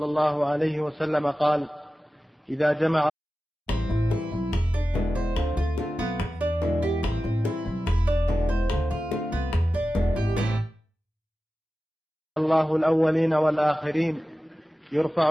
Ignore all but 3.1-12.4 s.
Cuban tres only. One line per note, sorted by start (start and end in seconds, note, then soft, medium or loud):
3.69 4.10 C4 medium
4.11 4.52 E4 medium
4.53 4.73 E4 medium
4.74 5.14 D4 medium
5.15 5.56 C5 medium
5.57 5.98 F4 medium
5.99 6.39 B3 medium
6.41 6.81 D4 medium
6.82 7.03 G4 medium
7.03 7.44 C4 medium
7.45 7.85 E4 medium
7.87 8.07 E4 medium
8.07 8.48 D4 medium
8.49 8.89 C5 medium
8.91 9.31 F4 medium
9.32 9.73 B3 medium
9.74 10.15 D4 medium
10.16 10.36 G4 medium
10.37 10.56 A3 medium
10.37 10.56 E4 medium
10.37 10.57 G4 medium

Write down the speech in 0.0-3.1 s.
الله عليه وسلم قال إذا جمع